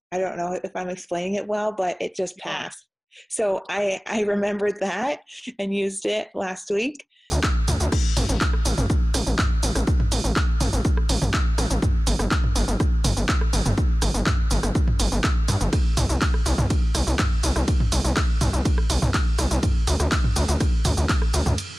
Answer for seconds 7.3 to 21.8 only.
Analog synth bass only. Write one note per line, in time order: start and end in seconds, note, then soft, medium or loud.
7.32 7.39 D2 medium
7.68 7.75 D2 medium
7.80 7.88 D2 medium
8.17 8.24 A1 loud
8.29 8.36 A1 medium
8.65 8.73 A1 loud
8.78 8.85 A1 medium
9.14 9.22 A1 medium
9.27 9.34 A1 medium
9.63 9.70 A1 loud
9.75 9.83 A1 medium
10.12 10.19 A1 loud
10.24 10.31 A1 medium
10.61 10.68 A1 loud
10.73 10.80 A1 medium
11.09 11.17 A1 medium
11.22 11.29 A1 medium
11.58 11.66 A1 loud
11.70 11.78 A1 medium
12.07 12.14 G1 loud
12.19 12.27 G1 medium
12.56 12.63 G1 loud
12.68 12.75 G1 medium
13.04 13.12 G1 medium
13.17 13.24 G1 medium
13.53 13.61 G1 medium
13.66 13.73 G1 medium
14.02 14.09 G1 loud
14.14 14.22 G1 medium
14.51 14.58 G1 loud
14.63 14.70 G1 medium
15.00 15.07 G1 loud
15.12 15.19 G1 medium
15.48 15.56 G2 medium
15.61 15.68 G1 medium
15.97 16.05 C2 loud
16.09 16.17 C2 medium
16.46 16.53 C2 loud
16.58 16.66 C2 medium
16.95 17.02 C2 medium
17.07 17.14 C2 medium
17.43 17.51 C2 medium
17.56 17.63 C2 medium
17.92 18.00 C2 loud
18.04 18.12 C2 medium
18.41 18.49 C2 loud
18.53 18.61 C2 medium
18.90 18.97 C2 loud
19.02 19.09 C2 medium
19.39 19.46 C2 medium
19.51 19.58 C2 medium
19.87 19.95 D2 medium
20.00 20.07 D2 medium
20.36 20.44 D2 medium
20.48 20.56 D2 medium
20.85 20.92 D2 medium
20.97 21.05 D2 medium
21.34 21.41 D2 medium
21.46 21.53 D2 medium